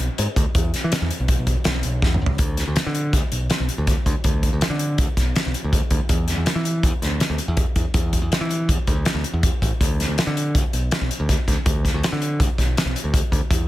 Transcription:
0.00 B1
0.18 G#2, closed hi-hat
0.36 D2, kick, closed hi-hat
0.55 E2, kick, closed hi-hat
0.74 snare, closed hi-hat
0.84 E3
0.92 snare, closed hi-hat
1.02 E2
1.11 closed hi-hat
1.20 B1
1.28 kick, closed hi-hat
1.39 B1
1.47 kick, closed hi-hat
1.64 B1, snare, closed hi-hat
1.83 B1, closed hi-hat
2.02 E2, kick, snare
2.14 mid tom
2.22 C#2
2.26 floor tom
2.38 D2, kick, closed hi-hat
2.57 snare, closed hi-hat
2.68 D2
2.76 snare, closed hi-hat
2.87 D3
2.95 closed hi-hat
3.13 D2, kick, snare, closed hi-hat
3.32 B1, closed hi-hat
3.50 snare, closed hi-hat
3.60 B1
3.69 closed hi-hat
3.78 D2
3.87 kick, snare, closed hi-hat
4.06 D2, kick, closed hi-hat
4.24 D2, kick, closed hi-hat
4.43 kick, closed hi-hat
4.53 D2
4.61 snare, closed hi-hat
4.70 D3
4.79 closed hi-hat
4.98 D2, kick, closed hi-hat
5.17 B1, kick, snare, closed hi-hat
5.36 snare, closed hi-hat
5.46 B1
5.54 closed hi-hat
5.64 D2
5.73 kick, closed hi-hat
5.91 D2, kick, closed hi-hat
6.09 E2, kick, closed hi-hat
6.28 snare, closed hi-hat
6.37 E2
6.46 snare, closed hi-hat
6.55 E3
6.65 closed hi-hat
6.83 E2, kick, closed hi-hat
7.02 D2, snare, closed hi-hat
7.20 snare, closed hi-hat
7.30 D2
7.38 closed hi-hat
7.48 E2
7.57 kick, closed hi-hat
7.76 E2, kick, closed hi-hat
7.94 E2, kick, closed hi-hat
8.13 kick, closed hi-hat
8.22 E2
8.32 snare, closed hi-hat
8.41 E3
8.51 closed hi-hat
8.68 E2, kick, closed hi-hat
8.87 D2, kick, closed hi-hat
9.05 snare, closed hi-hat
9.14 D2
9.24 closed hi-hat
9.33 E2
9.43 kick, closed hi-hat
9.62 A1, kick, closed hi-hat
9.81 D2, kick, closed hi-hat
10.00 snare, closed hi-hat
10.08 D2
10.18 snare, closed hi-hat
10.27 D3
10.37 closed hi-hat
10.55 D2, kick, closed hi-hat
10.73 B1, closed hi-hat
10.91 snare, closed hi-hat
11.01 B1
11.11 closed hi-hat
11.20 D2
11.29 kick, snare, closed hi-hat
11.48 D2, kick, snare, closed hi-hat
11.66 D2, kick, closed hi-hat
11.85 kick, snare, closed hi-hat
11.94 D2
12.03 snare, closed hi-hat
12.12 D3
12.22 closed hi-hat
12.40 D2, kick, closed hi-hat
12.58 B1, kick, snare, closed hi-hat
12.77 snare, closed hi-hat
12.85 B1
12.96 closed hi-hat
13.04 D2
13.14 kick, closed hi-hat
13.32 D2, kick, closed hi-hat
13.50 E2, kick, closed hi-hat

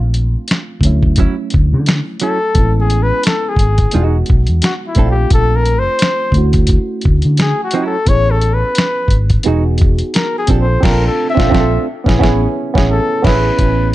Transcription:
Already playing: A#1 A3 C4 D4 F4
0.14 closed hi-hat
0.48 finger snap, snare, closed hi-hat
0.81 D2 F3 A3, kick, closed hi-hat
0.85 F#3 C#4 E4
1.03 kick
1.16 F#3 C#4, kick, closed hi-hat
1.20 E4
1.50 kick, closed hi-hat
1.55 D2
1.73 D3
1.86 finger snap, muted hollow-body jazz guitar stroke, snare, closed hi-hat
2.20 F#3 C#4 E4 A4, closed hi-hat
2.54 A1 G#3 B3 C4, kick, closed hi-hat
2.59 E4
2.64 C#4
2.80 G#4
2.90 closed hi-hat
3.03 B4
3.23 A4, finger snap, snare, closed hi-hat
3.49 G#4
3.56 G#1, kick, closed hi-hat
3.78 kick, closed hi-hat
3.91 E1 G#3 B3 D#4 E4 F#4, closed hi-hat
4.01 F#4
4.26 kick, closed hi-hat
4.31 B1
4.47 E2, closed hi-hat
4.62 F#4, finger snap, muted hollow-body jazz guitar stroke, snare, closed hi-hat
4.87 E4
4.95 A#1 A3 C4 D4, kick, closed hi-hat
4.99 E4 A4
5.06 F4
5.10 G4
5.30 A#1 A4, kick, closed hi-hat
5.56 A#4
5.66 closed hi-hat
5.79 C5
5.99 finger snap, snare, closed hi-hat
6.32 D2 A3 C#4, kick, closed hi-hat
6.37 E4 F#4
6.53 kick, closed hi-hat
6.67 kick, closed hi-hat
7.01 kick, closed hi-hat
7.06 D2
7.22 D3, closed hi-hat
7.37 G#4, finger snap, muted hollow-body jazz guitar stroke, snare, closed hi-hat
7.63 F#4
7.71 F#3 C#4, closed hi-hat
7.75 E4
7.86 A4
8.05 A1 B3 C#4 E4 C#5, kick, closed hi-hat
8.10 G#4
8.31 A4
8.41 closed hi-hat
8.54 B4
8.75 finger snap, snare, closed hi-hat
9.08 G#1, kick, closed hi-hat
9.30 kick, closed hi-hat
9.43 E1 G#3 B3 D#4 F#4 G#4, closed hi-hat
9.48 F#4
9.78 kick, closed hi-hat
9.99 closed hi-hat
10.14 A#4, finger snap, muted hollow-body jazz guitar stroke, snare, closed hi-hat
10.38 G#4
10.47 A#1 C4 D4 F4, kick, closed hi-hat
10.51 G4 A4
10.58 A4 C5
10.81 A#1 C4 D4 F4 A#4, kick, crash
10.85 D4 A4, snare
10.92 A4
11.07 A4
11.30 E5
11.35 A#1 C4 D4 F4, kick
11.39 C4 D4 A4, snare
11.46 C4 A4
11.51 A#1 C4 D4 F4 A4, kick, snare
11.60 A4
12.04 A1 B3 C#4 E4, kick
12.08 G#4, snare
12.19 A1 B3 C#4 E4 G#4, kick
12.23 G#4, snare
12.74 A1 B3 C#4 E4, kick
12.78 G#4, snare
12.91 A4
13.22 A1 B3 C#4 E4 B4, kick, crash
13.27 G#4, snare
13.57 A1 B3 C#4 E4, kick, closed hi-hat
13.62 G4
13.68 G#4

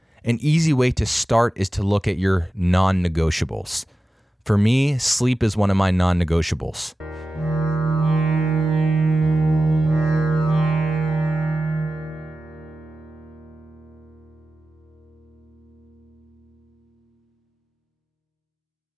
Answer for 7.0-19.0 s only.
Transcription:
Already playing: D#2 A#2 D#3
7.33 A#2 D#3
7.98 D#3
8.60 D#3
9.21 D#2
9.84 A#2
10.46 D#3
11.08 D#3

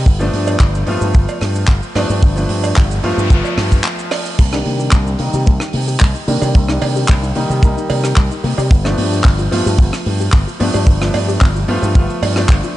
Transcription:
0.06 G1, kick, cabasa
0.19 F3 A3 B3 D4, cabasa
0.33 G2, open hi-hat
0.47 cowbell, cabasa
0.60 G1, kick, clap, cabasa
0.75 cabasa
0.86 G2 F3 A3 B3 F4, open hi-hat
1.01 G2, cabasa
1.14 G1, kick, cabasa
1.29 cowbell, cabasa
1.41 G2, cross-stick, open hi-hat
1.55 cabasa
1.68 G1, kick, clap, cabasa
1.83 cabasa
1.95 G2 F3 A3 B3 D4, cross-stick, open hi-hat, cowbell
2.10 G2, cabasa
2.22 G1, kick, noise sweep, cabasa
2.36 F3 A3 B3 D4, open hi-hat, cabasa
2.49 G2, open hi-hat
2.64 cowbell, cabasa
2.76 G1, kick, clap, cabasa
2.91 cabasa
3.03 G2 F3 A3 B3 F4, open hi-hat
3.18 G2, cabasa
3.30 G1 F3 A3 B3 F4, kick, cabasa
3.45 cowbell, cabasa
3.57 G2, cross-stick, open hi-hat
3.72 kick, cabasa
3.84 clap, cabasa
3.99 cabasa
4.11 cross-stick, open hi-hat, cowbell
4.26 cabasa
4.39 C2 A#3, kick, crash, cabasa
4.52 D#3 G3 A#3 D4 D#4, cross-stick, cabasa
4.66 C3 A#3, open hi-hat
4.80 G4, cabasa
4.91 C2 A#3, kick, clap, cabasa
5.06 D#4, cabasa
5.19 C3 D#3 G3 A#3 D#4, open hi-hat
5.33 C3 G4, cabasa
5.46 C2 A#3, kick, cabasa
5.60 D#4, cross-stick, cabasa
5.73 C3 A#3, open hi-hat
5.88 G4, cabasa
6.00 C2 A#3, kick, clap, cabasa
6.15 D#4, cabasa
6.27 C3 D#3 G3 A#3 D4, open hi-hat
6.42 C3 G4, cowbell, cabasa
6.55 C2 A#3, kick, cabasa
6.68 D#3 G3 A#3 D4 D#4, cross-stick, cabasa
6.82 C3 A#3, open hi-hat, cowbell
6.96 G4, cabasa
7.08 C2 A#3, kick, clap, cabasa
7.23 D#4, cabasa
7.35 C3 D#3 G3 A#3 D#4, open hi-hat
7.50 C3 G4, cabasa
7.62 C2 D#3 G3 A#3 D#4, kick, cabasa
7.77 D#4, cabasa
7.90 C3 A#3, open hi-hat, cowbell
8.04 G4, cross-stick, cabasa
8.16 C2 A#3, kick, clap, cabasa
8.31 D#4, cabasa
8.44 C3 A#3, open hi-hat
8.58 C3 G4, cowbell, cabasa
8.71 G1 B3, kick, cabasa
8.84 F3 A3 B3 D4 F4, cross-stick, cabasa
8.98 G2 B3, open hi-hat
9.12 G4, cabasa
9.24 G1 B3, kick, clap, cabasa
9.39 F4, cabasa
9.51 G2 F3 A3 B3 F4, open hi-hat
9.66 G2 G4, cabasa
9.79 G1 B3, kick, cabasa
9.93 F4, cross-stick, cabasa
10.06 G2 B3, open hi-hat
10.20 G4, cabasa
10.32 G1 B3, kick, clap, cabasa
10.47 F4, cabasa
10.60 G2 F3 A3 B3 D4, open hi-hat
10.74 G2 G4, cowbell, cabasa
10.87 G1 B3, kick, cabasa
11.00 F3 A3 B3 D4 F4, cross-stick, open hi-hat, cabasa
11.14 G2 B3, open hi-hat, cowbell
11.28 G4, cabasa
11.41 G1 B3, kick, clap, cabasa
11.55 F4, cabasa
11.68 G2 F3 A3 B3 F4, open hi-hat
11.82 G2 G4, cabasa
11.95 G1 F3 A3 B3 F4, kick, cabasa
12.10 F4, cabasa
12.22 G2 B3, open hi-hat, cowbell
12.36 F3 A3 B3 D4 G4, cross-stick, cabasa
12.49 G1 B3, kick, clap, cabasa
12.64 F4, cabasa

